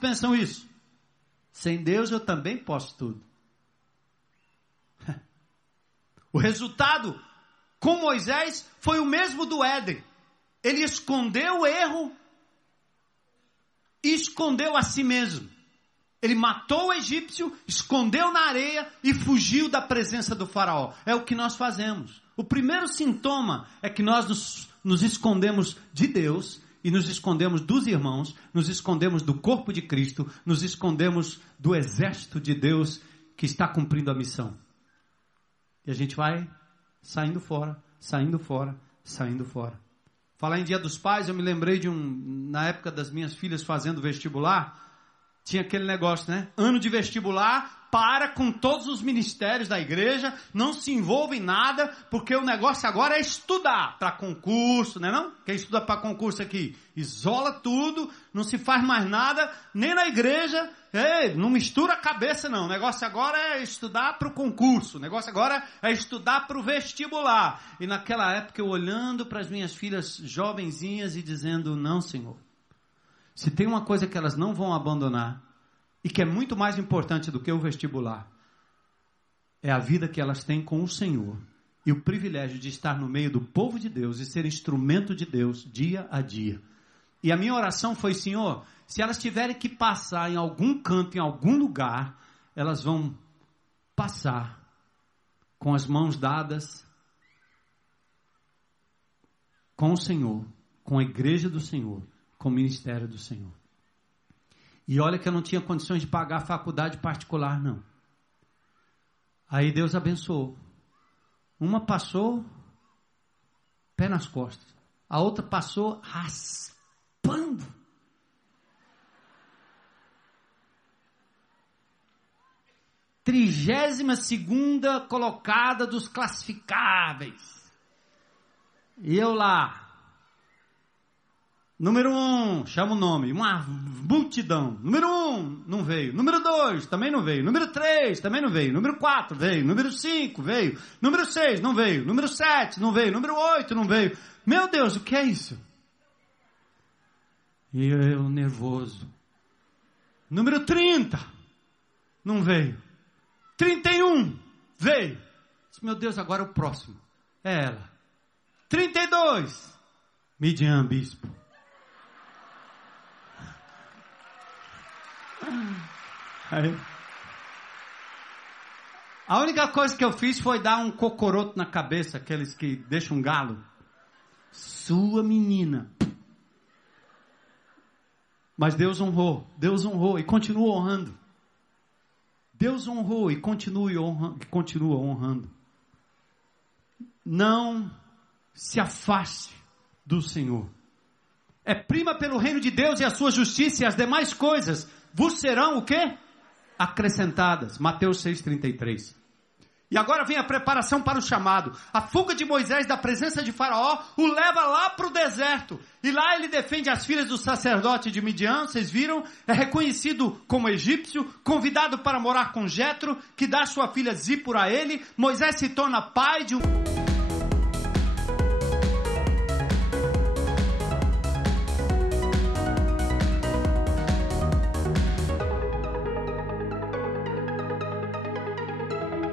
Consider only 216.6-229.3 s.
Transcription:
Already playing: E4
216.64 G#4, kick, closed hi-hat
216.75 G#4, closed hi-hat
216.86 E1 D#5, open hi-hat
216.97 E1 G#5, snare, closed hi-hat
217.08 G#4, kick, snare, closed hi-hat
217.19 D#5, closed hi-hat
217.30 E2 G#4, open hi-hat
217.41 E1 E5, closed hi-hat
217.52 G#4, kick, closed hi-hat
217.63 B5, closed hi-hat
217.73 E1 E5, open hi-hat
217.84 E1 G#5, closed hi-hat
217.95 G#4, kick, snare, closed hi-hat
218.06 D#6, closed hi-hat
218.17 E1 G#5, open hi-hat
218.28 E1 B4, closed hi-hat
218.39 G#4 B4, kick, closed hi-hat
218.50 G#4, closed hi-hat
218.61 C#2 C#5, open hi-hat
218.72 C#2 G#5, closed hi-hat
218.83 G#4, kick, snare, closed hi-hat
218.94 C#5, closed hi-hat
219.05 G#1 G#4 A#4, open hi-hat
219.16 C#2 E5
219.27 G#4, kick, closed hi-hat
219.38 B5, closed hi-hat
219.49 C#2 E5, open hi-hat
219.60 C#2 G#5, closed hi-hat
219.71 G#4, kick, snare, closed hi-hat
219.82 C#6, closed hi-hat
219.92 C#2 B4 G#5, open hi-hat
220.03 C#2 B4
220.14 G#4, kick, closed hi-hat
220.25 G#4, closed hi-hat
220.36 C#2 C#5, open hi-hat
220.47 C#2 G#5, snare, closed hi-hat
220.58 G#4, kick, snare, closed hi-hat
220.69 C#5, closed hi-hat
220.80 G#1 G#4, open hi-hat
220.91 C#2 E5, closed hi-hat
221.02 G#4, kick, closed hi-hat
221.13 B5, closed hi-hat
221.24 C#2 E5, open hi-hat
221.35 C#2 G#5, closed hi-hat
221.46 G#4, kick, snare, closed hi-hat
221.57 C#6, closed hi-hat
221.68 C#2 G#5, open hi-hat
221.79 C#2 B4
221.90 F#4, kick, closed hi-hat
222.01 F#4, closed hi-hat
222.11 B1 D#5, open hi-hat
222.22 B1 B5, closed hi-hat
222.33 F#4, kick, snare, closed hi-hat
222.44 D#5, closed hi-hat
222.55 F#1 D#4 F#4, open hi-hat
222.66 B1 F#5
222.77 F#4, kick, closed hi-hat
222.88 D#6, closed hi-hat
222.99 B1 F#5, open hi-hat
223.10 B1 B5, closed hi-hat
223.21 F#4, kick, snare, closed hi-hat
223.32 E6, closed hi-hat
223.43 B1 D#4 B5, open hi-hat
223.54 B1 B4
223.65 F#4, kick, closed hi-hat
223.76 F#4, closed hi-hat
223.87 D#2 C#5, kick, open hi-hat
223.98 D#2 F#5, snare, closed hi-hat
224.09 F#4, kick, snare, closed hi-hat
224.19 C#5, closed hi-hat
224.30 D#1 F#4, open hi-hat
224.41 D#2 D#5, closed hi-hat
224.52 F#4, kick, closed hi-hat
224.63 A#5, closed hi-hat
224.74 D#2 C#5, open hi-hat
224.85 D#2 F#4, closed hi-hat
224.96 F#4, kick, snare, closed hi-hat
225.07 F#5, closed hi-hat
225.18 D#2 F#4, open hi-hat
225.29 D#2 C#5
225.40 G#2 D#3 B3 G#4 B4 D#5 D#6, impact
225.51 G#4 G#5
225.62 G#4 B4 G#5
225.73 G#4 G#5
225.84 G#4 D#5 D#6, closed hi-hat
225.95 G#4 B4 G#5
226.05 G#4 A#4 G#5
226.16 G#4 D#5 G#5
226.27 G#4 D#5 D#6
226.38 G#4 G#5 A#5
226.49 G#4 D#5 G#5
226.60 G#4 G#5
226.71 G#4 E5 E6, closed hi-hat
226.82 G#4 G#5 B5
226.93 B4 C#5 G#5 C#6
227.04 G#4 A#4 G#5
227.15 G#4 G#5, closed hi-hat
227.26 G#4 A#4 A#5
227.37 G#4 B4 G#5
227.48 G#4 G#5
227.59 G#4 D#5 D#6, closed hi-hat
227.70 G#4 B4 G#5
227.81 G#4 D#5 D#6
227.92 G#4 D#5 G#5
228.03 G#4 G#5, closed hi-hat
228.14 D#5 A#5 D#6
228.25 G#4 D#5 G#5
228.36 B4 G#5 B5
228.47 G#4 G#5, closed hi-hat
228.57 A#4 A#5 B5
228.68 G#4 G#5
228.79 G#4 A#4 G#5
228.90 E2 E3 G#3 G#4 D#5 E5 E6
229.01 E4 G#4 E5
229.12 E4 D#5 E5, closed hi-hat
229.23 E4 E5 G#5

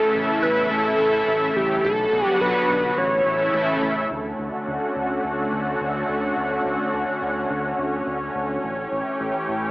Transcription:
Already playing: C#3 E3 A3 E4 A4
0.14 A1
0.43 A1 B4
0.71 A1 A4
0.99 A1
1.27 A1
1.56 A1 G4
1.84 B1 D3 F#3 B3 F#4 A4
2.12 B1
2.25 G4
2.41 B1 B4
2.69 B1
2.97 A1 C#3 E3 A3 E4 C#5
3.26 A1
3.54 A1
3.82 A1
4.10 D2 D3 A3 C#4 F#4
4.39 D2
4.67 D2
4.95 D2
5.24 D2
5.52 D2
5.80 D2
6.09 D2
6.37 D2
6.65 D2
6.94 D2
7.22 D2
7.50 D2
7.78 D2
8.06 D2
8.35 D2
8.63 A1 E3 A3 G4
8.91 A1
9.20 A1
9.48 A1

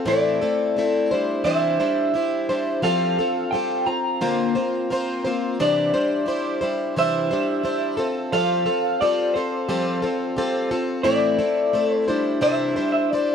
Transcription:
0.05 A2 E3 A3 C4 E4 A4 D5
0.41 A3 C4 E4 A4
0.76 A3 C4 E4 A4
1.11 G3 D4 E4 C5
1.44 C3 E3 G3 D4 E4 C5 E5
1.80 G3 D4 E4 C5
2.14 G3 D4 E4 C5
2.49 G3 D4 E4 C5
2.82 F3 G3 C4 F4 A4 F5
3.19 C4 F4 A4
3.51 G3 C4 F4 G5
3.55 A4
3.86 C4 F4 A#5
4.21 A#2 D3 A#3 C4 F4 C5
4.55 A#3 C4 F4 C5
4.90 A#3 C4 F4 C5
5.25 A#3 C4 F4 C5
5.60 C3 E3 G3 D4 E4 C5 D5
5.93 G3 D4 E4 C5
6.26 G3 D4 E4 C5
6.61 G3 D4 E4 C5
6.96 C3 E3 G3 D4 E4 C5 E5
7.31 G3 D4 E4 C5
7.63 G3 D4 E4 C5
7.97 C4 F4 A4
8.32 F3 G3 C4 F4 A4 F5
8.66 C4 F4 A4
9.01 G3 C4 F4 A4 D5
9.34 C4 F4 A4 C5
9.69 F3 G3 C4 F4 A4
10.02 C4 F4 A4
10.37 G3 C4 F4 A4
10.71 C4 F4 A4
11.03 A2 E3 A3 C4 E4 A4 D5
11.38 A3 C4 E4 A4
11.73 A3 C4 E4 A4
11.93 C5
12.08 G3 D4 E4 C5
12.41 C3 E3 G3 D4 E4 C5 E5
12.76 G3 D4 E4 C5
12.92 E5
13.10 G3 D4 E4 D5
13.14 C5

